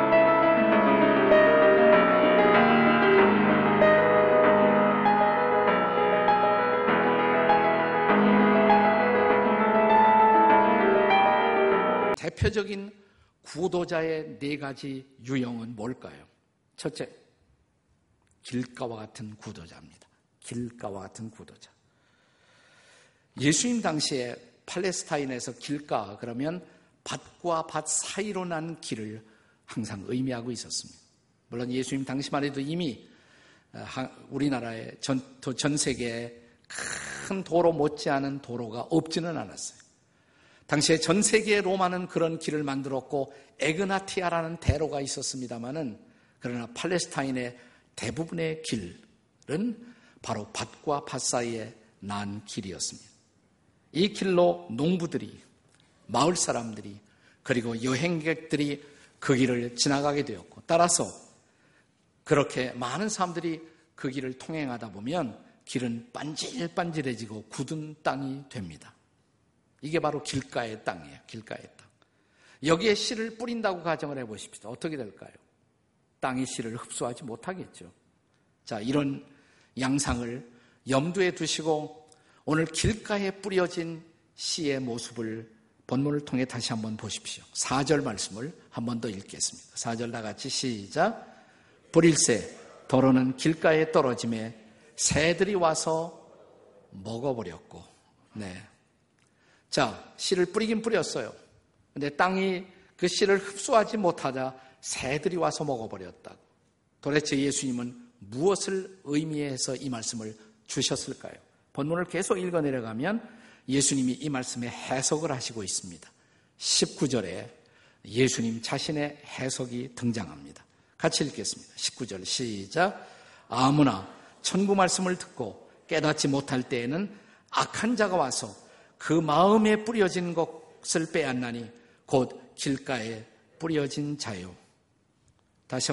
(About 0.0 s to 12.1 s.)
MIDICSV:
0, 0, Header, 1, 2, 480
1, 0, Start_track
1, 0, Key_signature, 5, "minor"
1, 0, Tempo, 607287
1, 567, Time_signature, 2, 2, 24, 8
1, 2014, Tempo, 635593
1, 3454, Tempo, 605449
1, 9549, End_track
2, 0, Start_track
2, 0, Title_t, "Grand piano"
2, 0, Program_c, 0, 0
2, 0, Control_c, 0, 64, 127
2, 0, Note_on_c, 0, 37, 99
2, 0, Note_on_c, 0, 49, 92
2, 0, Note_on_c, 0, 64, 90
2, 0, Note_on_c, 0, 69, 91
2, 96, Note_on_c, 0, 76, 122
2, 165, Note_off_c, 0, 69, 0
2, 215, Note_on_c, 0, 69, 96
2, 285, Note_off_c, 0, 76, 0
2, 335, Note_off_c, 0, 64, 0
2, 335, Note_on_c, 0, 64, 96
2, 403, Note_off_c, 0, 69, 0
2, 450, Note_on_c, 0, 57, 88
2, 522, Note_off_c, 0, 64, 0
2, 541, Note_off_c, 0, 37, 0
2, 568, Note_off_c, 0, 57, 0
2, 568, Note_on_c, 0, 37, 109
2, 578, Control_c, 0, 64, 0
2, 584, Note_off_c, 0, 49, 0
2, 682, Note_on_c, 0, 49, 98
2, 715, Control_c, 0, 64, 127
2, 800, Note_on_c, 0, 63, 92
2, 876, Note_off_c, 0, 49, 0
2, 920, Note_on_c, 0, 67, 91
2, 996, Note_off_c, 0, 63, 0
2, 1037, Note_on_c, 0, 75, 127
2, 1117, Note_off_c, 0, 67, 0
2, 1161, Note_on_c, 0, 70, 95
2, 1235, Note_off_c, 0, 75, 0
2, 1280, Note_on_c, 0, 67, 90
2, 1357, Note_off_c, 0, 70, 0
2, 1403, Note_on_c, 0, 58, 98
2, 1476, Note_off_c, 0, 67, 0
2, 1500, Note_off_c, 0, 37, 0
2, 1521, Note_on_c, 0, 35, 111
2, 1525, Note_off_c, 0, 58, 0
2, 1543, Control_c, 0, 64, 0
2, 1643, Note_on_c, 0, 47, 95
2, 1676, Control_c, 0, 64, 127
2, 1760, Note_on_c, 0, 63, 90
2, 1840, Note_off_c, 0, 47, 0
2, 1885, Note_on_c, 0, 68, 109
2, 1960, Note_off_c, 0, 63, 0
2, 1996, Note_off_c, 0, 35, 0
2, 2008, Note_on_c, 0, 39, 117
2, 2011, Note_off_c, 0, 68, 0
2, 2029, Control_c, 0, 64, 0
2, 2129, Note_on_c, 0, 46, 84
2, 2157, Control_c, 0, 64, 127
2, 2253, Note_on_c, 0, 63, 80
2, 2322, Note_off_c, 0, 46, 0
2, 2371, Note_on_c, 0, 67, 110
2, 2445, Note_off_c, 0, 63, 0
2, 2476, Note_off_c, 0, 39, 0
2, 2489, Note_on_c, 0, 32, 98
2, 2493, Note_off_c, 0, 67, 0
2, 2495, Note_on_c, 0, 44, 102
2, 2509, Control_c, 0, 64, 0
2, 2615, Note_on_c, 0, 51, 76
2, 2643, Control_c, 0, 64, 127
2, 2730, Note_on_c, 0, 63, 80
2, 2807, Note_off_c, 0, 51, 0
2, 2850, Note_on_c, 0, 68, 84
2, 2925, Note_off_c, 0, 63, 0
2, 2970, Note_on_c, 0, 75, 127
2, 3045, Note_off_c, 0, 68, 0
2, 3091, Note_on_c, 0, 71, 85
2, 3166, Note_off_c, 0, 75, 0
2, 3213, Note_on_c, 0, 68, 80
2, 3287, Note_off_c, 0, 71, 0
2, 3332, Note_on_c, 0, 59, 75
2, 3405, Note_off_c, 0, 68, 0
2, 3422, Note_off_c, 0, 32, 0
2, 3425, Note_off_c, 0, 44, 0
2, 3441, Note_on_c, 0, 32, 93
2, 3450, Note_on_c, 0, 44, 94
2, 3451, Note_off_c, 0, 59, 0
2, 3466, Control_c, 0, 64, 0
2, 3568, Note_on_c, 0, 59, 72
2, 3587, Control_c, 0, 64, 127
2, 3688, Note_on_c, 0, 68, 75
2, 3764, Note_off_c, 0, 59, 0
2, 3808, Note_on_c, 0, 75, 76
2, 3885, Note_off_c, 0, 68, 0
2, 3929, Note_on_c, 0, 80, 113
2, 4005, Note_off_c, 0, 75, 0
2, 4050, Note_on_c, 0, 75, 80
2, 4126, Note_off_c, 0, 80, 0
2, 4174, Note_on_c, 0, 71, 79
2, 4247, Note_off_c, 0, 75, 0
2, 4299, Note_on_c, 0, 68, 76
2, 4368, Note_off_c, 0, 71, 0
2, 4383, Note_off_c, 0, 32, 0
2, 4388, Note_off_c, 0, 44, 0
2, 4419, Note_off_c, 0, 68, 0
2, 4420, Note_on_c, 0, 35, 98
2, 4435, Control_c, 0, 64, 0
2, 4541, Note_on_c, 0, 59, 76
2, 4570, Control_c, 0, 64, 127
2, 4658, Note_on_c, 0, 68, 83
2, 4734, Note_off_c, 0, 59, 0
2, 4779, Note_on_c, 0, 75, 83
2, 4853, Note_off_c, 0, 68, 0
2, 4901, Note_on_c, 0, 80, 122
2, 4975, Note_off_c, 0, 75, 0
2, 5021, Note_on_c, 0, 75, 84
2, 5096, Note_off_c, 0, 80, 0
2, 5144, Note_on_c, 0, 71, 82
2, 5217, Note_off_c, 0, 75, 0
2, 5258, Note_on_c, 0, 68, 83
2, 5337, Note_off_c, 0, 71, 0
2, 5357, Note_off_c, 0, 35, 0
2, 5369, Note_on_c, 0, 28, 85
2, 5378, Note_on_c, 0, 40, 98
2, 5382, Note_off_c, 0, 68, 0
2, 5401, Control_c, 0, 64, 0
2, 5499, Note_on_c, 0, 59, 88
2, 5540, Control_c, 0, 64, 127
2, 5622, Note_on_c, 0, 68, 87
2, 5692, Note_off_c, 0, 59, 0
2, 5741, Note_on_c, 0, 76, 80
2, 5813, Note_off_c, 0, 68, 0
2, 5862, Note_on_c, 0, 80, 120
2, 5933, Note_off_c, 0, 76, 0
2, 5980, Note_on_c, 0, 76, 87
2, 6053, Note_off_c, 0, 80, 0
2, 6100, Note_on_c, 0, 71, 82
2, 6173, Note_off_c, 0, 76, 0
2, 6222, Note_on_c, 0, 68, 83
2, 6292, Note_off_c, 0, 71, 0
2, 6303, Note_off_c, 0, 28, 0
2, 6308, Note_off_c, 0, 40, 0
2, 6333, Note_on_c, 0, 32, 96
2, 6341, Note_off_c, 0, 68, 0
2, 6341, Note_on_c, 0, 44, 112
2, 6353, Control_c, 0, 64, 0
2, 6462, Note_on_c, 0, 59, 90
2, 6478, Control_c, 0, 64, 127
2, 6576, Note_on_c, 0, 68, 89
2, 6651, Note_off_c, 0, 59, 0
2, 6699, Note_on_c, 0, 76, 86
2, 6768, Note_off_c, 0, 68, 0
2, 6816, Note_on_c, 0, 80, 127
2, 6889, Note_off_c, 0, 76, 0
2, 6936, Note_on_c, 0, 76, 90
2, 7008, Note_off_c, 0, 80, 0
2, 7053, Note_on_c, 0, 71, 91
2, 7127, Note_off_c, 0, 76, 0
2, 7176, Note_on_c, 0, 68, 89
2, 7246, Note_off_c, 0, 71, 0
2, 7263, Note_off_c, 0, 32, 0
2, 7267, Note_off_c, 0, 44, 0
2, 7295, Note_off_c, 0, 68, 0
2, 7296, Note_on_c, 0, 37, 99
2, 7310, Control_c, 0, 64, 0
2, 7413, Note_on_c, 0, 57, 81
2, 7457, Control_c, 0, 64, 127
2, 7532, Note_on_c, 0, 69, 86
2, 7603, Note_off_c, 0, 57, 0
2, 7647, Note_on_c, 0, 76, 85
2, 7721, Note_off_c, 0, 69, 0
2, 7767, Note_on_c, 0, 81, 124
2, 7838, Note_off_c, 0, 76, 0
2, 7882, Note_on_c, 0, 76, 84
2, 7958, Note_off_c, 0, 81, 0
2, 8006, Note_on_c, 0, 69, 89
2, 8075, Note_off_c, 0, 76, 0
2, 8121, Note_on_c, 0, 64, 84
2, 8198, Note_off_c, 0, 69, 0
2, 8218, Note_off_c, 0, 37, 0
2, 8244, Note_off_c, 0, 64, 0
2, 8244, Note_on_c, 0, 37, 108
2, 8262, Control_c, 0, 64, 0
2, 8363, Note_on_c, 0, 58, 81
2, 8370, Control_c, 0, 64, 127
2, 8486, Note_on_c, 0, 67, 83
2, 8557, Note_off_c, 0, 58, 0
2, 8603, Note_on_c, 0, 75, 78
2, 8679, Note_off_c, 0, 67, 0
2, 8724, Note_on_c, 0, 79, 114
2, 8797, Note_off_c, 0, 75, 0
2, 8845, Note_on_c, 0, 75, 83
2, 8917, Note_off_c, 0, 79, 0
2, 8967, Note_on_c, 0, 70, 82
2, 9038, Note_off_c, 0, 75, 0
2, 9089, Note_on_c, 0, 67, 80
2, 9159, Note_off_c, 0, 70, 0
2, 9176, Note_off_c, 0, 37, 0
2, 9207, Note_on_c, 0, 35, 86
2, 9208, Note_off_c, 0, 67, 0
2, 9221, Control_c, 0, 64, 0
2, 9327, Control_c, 0, 64, 127
2, 9329, Note_on_c, 0, 59, 72
2, 9447, Note_on_c, 0, 68, 73
2, 9523, Note_off_c, 0, 59, 0
2, 9549, Note_off_c, 0, 35, 0
2, 9549, Note_off_c, 0, 68, 0
2, 9549, End_track
0, 0, End_of_file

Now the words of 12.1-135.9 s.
대표적인 구도자의 네 가지 유형은 뭘까요? 첫째, 길가와 같은 구도자입니다. 길가와 같은 구도자. 예수님 당시에 팔레스타인에서 길가 그러면 밭과 밭 사이로 난 길을 항상 의미하고 있었습니다. 물론 예수님 당시만 해도 이미 어, 우리나라의 전, 전 세계에 큰 도로 못지않은 도로가 없지는 않았어요. 당시에 전 세계의 로마는 그런 길을 만들었고 에그나티아라는 대로가 있었습니다마는 그러나 팔레스타인의 대부분의 길은 바로 밭과 밭 사이에 난 길이었습니다. 이 길로 농부들이 마을 사람들이 그리고 여행객들이 그 길을 지나가게 되었고 따라서 그렇게 많은 사람들이 그 길을 통행하다 보면 길은 반질반질해지고 굳은 땅이 됩니다. 이게 바로 길가의 땅이에요. 길가의 땅. 여기에 씨를 뿌린다고 가정을 해보십시오. 어떻게 될까요? 땅이 씨를 흡수하지 못하겠죠. 자, 이런 양상을 염두에 두시고 오늘 길가에 뿌려진 씨의 모습을 본문을 통해 다시 한번 보십시오. 4절 말씀을 한번더 읽겠습니다. 4절 다 같이 시작. 뿌릴새 도로는 길가에 떨어짐에 새들이 와서 먹어버렸고, 네. 자, 씨를 뿌리긴 뿌렸어요. 근데 땅이 그 씨를 흡수하지 못하자 새들이 와서 먹어버렸다고. 도대체 예수님은 무엇을 의미해서 이 말씀을 주셨을까요? 본문을 계속 읽어 내려가면 예수님이 이 말씀에 해석을 하시고 있습니다. 19절에 예수님 자신의 해석이 등장합니다. 같이 읽겠습니다. 19절 시작. 아무나 천구 말씀을 듣고 깨닫지 못할 때에는 악한 자가 와서 그 마음에 뿌려진 것을 빼앗나니 곧 길가에 뿌려진 자요. 다시